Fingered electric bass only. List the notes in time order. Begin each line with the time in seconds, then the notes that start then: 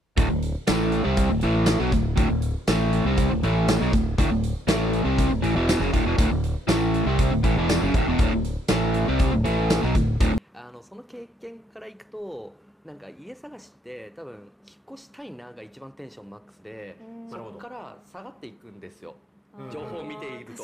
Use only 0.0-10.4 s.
0.18 D1
0.31 D1
0.69 A1
1.05 C2
1.30 D1
1.44 A1
1.80 B1
1.93 D1
2.18 D1
2.31 D1
2.68 A1
3.05 C2
3.30 D1
3.43 A1
3.81 B1
3.93 D1
4.19 D1
4.30 D1
4.67 A1
5.05 C2
5.30 D1
5.43 A1
5.55 E1
5.80 F#1
5.94 D1
6.05 E1
6.18 D1
6.31 D1
6.68 A1
7.06 C2
7.33 D1
7.44 A1
7.56 E1
7.82 F#1
7.94 D1
8.07 E1
8.19 D1
8.33 D1
8.71 A1
9.09 C2
9.34 D1
9.47 A1
9.84 B1
9.95 D1
10.21 D1
10.34 D1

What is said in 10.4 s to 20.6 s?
あのその経験からいくとなんか家探しって多分越したいなが一番テンションマックスでうん。そこから下がっていくんですよ。うん情報を見ていると。